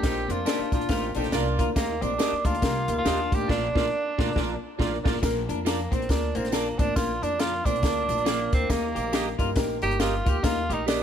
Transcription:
Already playing: G4
0.03 A#1 A#3 C4 D4 D#4 F4 G4 A#4, kick, snare, closed hi-hat, tambourine
0.28 F2 A#3 C4 D4 F4 A#4, closed hi-hat, tambourine
0.45 A#3 C4 D4 D#4 F4 G4 A#4 D5 F5, snare, closed hi-hat, tambourine
0.59 muted upright bass stroke
0.72 A#1 A#3 D4 F4 A#4, kick, closed hi-hat, tambourine
0.81 closed hi-hat
0.89 A1 A#3 C4 D4 D#4 F4 G4 A#4, kick, snare, closed hi-hat, tambourine
1.15 A#1 A#3 C4 D4 D#4 F4 G4 A4, closed hi-hat, tambourine
1.24 snare, closed hi-hat
1.32 C2 A#3 D4 F4 A#4 D5 F5, snare, closed hi-hat, tambourine
1.59 D2 A#3 D4 F4 A#4, kick, closed hi-hat, tambourine
1.76 D#2 A#3 D#4 G4 A#4, kick, snare, closed hi-hat, tambourine
2.01 A#1 A#3 C4 D4 D#4 G4 A#4, closed hi-hat, tambourine
2.18 A#3 D4 D#4 G4 A#4 D#5, snare, closed hi-hat, tambourine
2.32 muted upright bass stroke
2.44 D2 A#3 D4 D#4 F4 G4 A#4, kick, closed hi-hat, tambourine
2.55 closed hi-hat
2.62 C2 A#3 D#4 G4 A#4, kick, snare, closed hi-hat, tambourine
2.88 D2 A#3 D#4 G4 A#4, closed hi-hat, tambourine
2.98 F4
3.05 D#2 A#3 D4 D#4 G4 A#4 D#5, snare, closed hi-hat, tambourine
3.31 A1 A#3 D#4 G4 A#4, kick, closed hi-hat, tambourine
3.48 A#1 A#3 D4 F4 A#4 D5, kick, snare, crash
3.74 A#1 A#3 D4 F4 A#4 D5, kick, snare
4.18 A#1 A#3 D4 F4 A#4 D5, kick, snare
4.35 A#1 A#3 D4 F4 A#4 D5, kick, snare
4.78 A#1 A#3 D4 F4 A#4 D5, kick, snare
5.03 A#1 A#3 D4 F4 A#4 D5, kick, snare, crash
5.22 A#1 A#3 D4 F4 A#4, kick, snare, closed hi-hat, tambourine
5.48 F2 A#3 D4 F4 A#4, closed hi-hat, tambourine
5.65 A#3 D4 F4 A#4 D5, snare, closed hi-hat, tambourine
5.91 A#1 A#3 C4 D4 F4 A#4, kick, closed hi-hat, tambourine
6.02 closed hi-hat
6.09 D2 A#3 D4 F4 A#4, kick, snare, closed hi-hat, tambourine
6.35 A#1 A#3 C4 D4 F4 A#4, closed hi-hat, tambourine
6.45 snare, closed hi-hat
6.52 A#3 D4 F4 A#4 D5, snare, closed hi-hat, tambourine
6.79 A1 A#3 C4 D4 F4 A#4, kick, closed hi-hat, tambourine
6.96 A#1 A#3 D4 F4 A#4, kick, snare, closed hi-hat, tambourine
7.22 F2 A#3 D4 F4 A#4, closed hi-hat, tambourine
7.39 A#3 D4 F4 A#4 D5, snare, closed hi-hat, tambourine
7.65 A#1 A#3 C4 D4 F4 A#4, kick, closed hi-hat, tambourine
7.76 closed hi-hat
7.83 D2 A#3 D4 F4 A#4, kick, snare, closed hi-hat, tambourine
8.09 A#1 A#3 D4 F4 A#4, closed hi-hat, tambourine
8.18 closed hi-hat
8.25 A#3 D4 F4 A#4 D5, snare, closed hi-hat, tambourine
8.52 D2 A#3 C4 D4 F4 A#4, kick, closed hi-hat, tambourine
8.69 D#2 A#3 D#4 G4 A#4, kick, snare, closed hi-hat, tambourine
8.95 A#1 A#3 D#4 G4 A#4, closed hi-hat, tambourine
9.13 A#3 D#4 G4 A#4 D#5, snare, closed hi-hat, tambourine
9.38 G1 A#3 D#4 F4 G4 A#4, kick, closed hi-hat, tambourine
9.55 A#1 A#3 D#4 G4 A#4, kick, snare, closed hi-hat, tambourine
9.82 G1 A#3 D#4 G4 A#4, closed hi-hat, tambourine
9.91 closed hi-hat
10.00 A#3 D#4 F4 G4 A#4 D#5, snare, closed hi-hat, tambourine
10.25 D2 A#3 D#4 F4 G4 A#4, kick, closed hi-hat, tambourine
10.43 D#2 A#3 D#4 F4 G4 A#4, kick, snare, closed hi-hat, tambourine
10.69 A#1 A#3 D#4 G4 A#4, closed hi-hat, tambourine
10.73 D#4
10.87 A#3 D4 D#4 G4 A#4 D#5, snare, closed hi-hat, tambourine

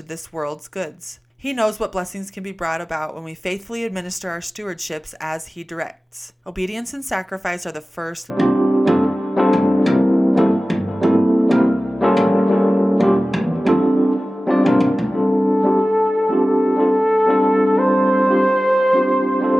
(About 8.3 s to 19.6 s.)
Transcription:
8.37 C2 G3 C4 D4 F4 G4
8.85 F1 G3 C4 D4 F4 A4
9.36 G3 C4 D4 F4 A4
9.53 F1
9.84 C2 G3 A#3 C4 E4 A#4
10.35 G1 G3 A#3 C4 E4 A4
10.70 G1
11.01 G1 G3 A#3 C4 E4 A4
11.49 C2 G3 A#3 C4 E4 A#4
12.01 G3 A#3 C#4 F4 A4
12.17 A1
12.49 G3 A#3 C#4 F4 A4
13.00 E1 G3 A#3 C#4 F4 G4
13.34 E2
13.65 E2 G3 C4 D4 F4 A4
14.47 G3 C4 D4 F4 D5
14.64 C2 G3 C4 D4 F4 A#4
14.80 C2
14.99 C2
15.12 G3 C4 D4 F4 A4
15.16 A4
15.63 G3 C4 D4 F4 G4
16.29 G3 C4 D4 F4 G4
16.47 A4
16.76 G3 C4 D4 F4 A4
17.27 G3 C4 D4 F4 A4
17.76 G3 C4 D4 F4 A4 C5
18.27 G3 C4 D4 F4 G4
18.93 G3 C4 D4 F4 G4
19.40 G3 C4 D4 F4 A4

